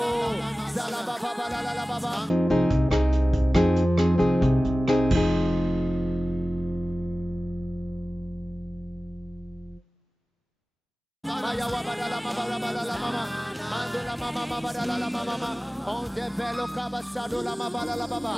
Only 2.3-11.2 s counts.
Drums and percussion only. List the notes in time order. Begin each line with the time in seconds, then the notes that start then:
2.50 closed hi-hat
2.70 kick, closed hi-hat
2.91 cross-stick, closed hi-hat
3.12 closed hi-hat
3.33 kick, closed hi-hat
3.55 kick, cross-stick, closed hi-hat
3.76 closed hi-hat
3.98 cross-stick, closed hi-hat
4.20 closed hi-hat
4.42 kick, closed hi-hat
4.65 closed hi-hat
4.88 cross-stick, closed hi-hat
5.11 kick, crash